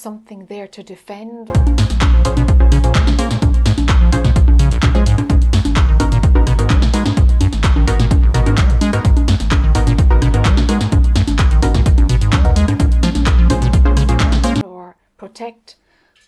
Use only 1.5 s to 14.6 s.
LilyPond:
<<
  \new Staff \with { instrumentName = "Synth stab" } { \time 4/4 \key aes \dorian \tempo 4 = 128 r4. <des' f' aes' c''>16 r8 <des' f' aes' c''>16 r16 <des' f' aes' c''>16 r8 <des' f' aes' c''>16 r16 | r4. <des' f' aes' c''>16 r4. <des' f' aes' c''>16 r8 | r4. <ces' ees' ges' bes'>16 r8 <ces' ees' ges' bes'>16 r16 <ces' ees' ges' bes'>16 r8 <ces' ees' ges' bes'>16 r16 | r4. <ces' ees' ges' bes'>16 r8. <ces' ees' ges' bes'>16 <ces' ees' ges' bes'>16 r8. <ces' ees' ges' bes'>16 |
r4. <ces' ees' ges' bes'>16 r8 <ces' ees' ges' bes'>16 r16 <ces' ees' ges' bes'>16 r8 <ces' ees' ges' bes'>16 r16 | r4. <ces' ees' ges' bes'>16 r4. <ces' ees' ges' bes'>16 r8 | r4. <des' f' aes' c''>16 r8 <des' f' aes' c''>16 r16 <des' f' aes' c''>16 r8 <des' f' aes' c''>16 r16 | }
  \new Staff \with { instrumentName = "Analog synth pad" } { \time 4/4 \key aes \dorian r1 | r1 | r1 | r1 |
r1 | r1 | <aes bes des'>1 | }
  \new Staff \with { instrumentName = "Acid bass" } { \clef bass \time 4/4 \key aes \dorian bes,16 r16 aes,16 r8 f16 bes,16 ces16 f16 bes,,16 des16 bes,16 bes16 bes,16 bes16 bes,16 | bes,16 r16 aes,16 r8 f16 bes,16 ces16 f16 bes,,16 des16 bes,,16 ces16 aes16 aes,16 bes,16 | aes,16 r16 ges,16 r8 ees16 aes,16 bes,16 ees16 aes,,16 ces16 aes,16 aes16 aes,16 aes16 aes,16 | aes,16 r16 ges,16 r8 ees16 aes,16 bes,16 ees16 aes,,16 ces16 aes,16 aes16 aes,16 aes16 aes,16 |
aes,16 r16 ges,16 r8 ees16 aes,16 bes,16 ees16 aes,,16 ces16 aes,16 aes16 aes,16 aes16 aes,16 | aes,16 r16 ges,16 r8 ees16 aes,16 bes,16 ees16 aes,,16 ces16 aes,16 aes16 aes,16 aes16 aes,16 | bes,16 r16 f16 r8 f16 bes,16 ces16 f16 bes,,16 des16 bes,16 bes16 bes,16 bes16 bes,16 | }
  \new Staff \with { instrumentName = "Sub bass" } { \clef bass \time 4/4 \key aes \dorian bes,,16 r8 bes,,8. bes,,8. bes,,8. bes,,16 r8. | bes,,16 r8 bes,,8. bes,,8. bes,,8. bes,,8. r16 | aes,,16 r8 aes,,8. aes,,8. aes,,8. aes,,16 r8. | aes,,16 r8 aes,,8. aes,,8. aes,,8. aes,,16 r8. |
aes,,16 r8 aes,,8. aes,,8. aes,,8. aes,,16 r8. | aes,,16 r8 aes,,8. aes,,8. aes,,8. ees,8. r16 | bes,,16 r8 bes,,8. bes,,8. bes,,8. bes,,16 r8. | }
  \new DrumStaff \with { instrumentName = "Drums" } \drummode { \time 4/4 <hh bd>16 <cgho hh>16 <hho sn>16 <hh sn>16 <hc cgho hh bd ss>8 hho16 <cgho hh>16 <hh bd>8 <cgho hho ss>16 hh16 <hc hh bd>16 <cgho hh sn>16 hho16 <hh sn>16 | <cgho hh bd>16 hh16 <hho sn>16 <cgho hh sn>16 <hc hh bd ss>8 <cgho hho>16 <hh bd sn>16 <hh bd>16 cgho16 hho16 hh16 <hc cgho hh bd>16 hh16 hho16 <cgho hh ss>16 | <cgho hh bd>16 hh16 <hho sn>16 <cgho hh sn>16 <hc hh bd ss>8 <cgho hho>16 hh16 <hh bd>16 cgho16 <hho ss>16 hh16 <hc cgho hh bd>16 <hh sn>16 hho16 <cgho hh sn>16 | <hh bd>16 hh16 <cgho hho>16 <hh sn>16 <hc hh bd ss>16 cgho16 hho16 <hh sn>16 <cgho hh bd>8 hho16 <cgho hh>16 <hc hh bd>16 hh16 <cgho hho>16 <hh ss>16 |
<hh bd>16 <cgho hh>16 <hho sn>16 <hh sn>16 <hc cgho hh bd ss>8 hho16 <cgho hh>16 <hh bd>8 <cgho hho ss>16 hh16 <hc hh bd>16 <cgho hh sn>16 hho16 <hh sn>16 | <cgho hh bd>16 hh16 <hho sn>16 <cgho hh sn>16 <hc hh bd ss>16 hh16 <cgho hho>16 <hh bd sn>16 <hh bd>16 <cgho hh>16 hho16 hh16 <hc cgho hh bd>16 hh16 hho16 <cgho hh ss>16 | <cgho hh bd>16 hh16 <hho sn>16 <cgho hh sn>16 <hc hh bd ss>8 <cgho hho>16 hh16 <hh bd>16 cgho16 <hho ss>16 hh16 <hc cgho hh bd>16 <hh sn>16 hho16 <cgho hh sn>16 | }
>>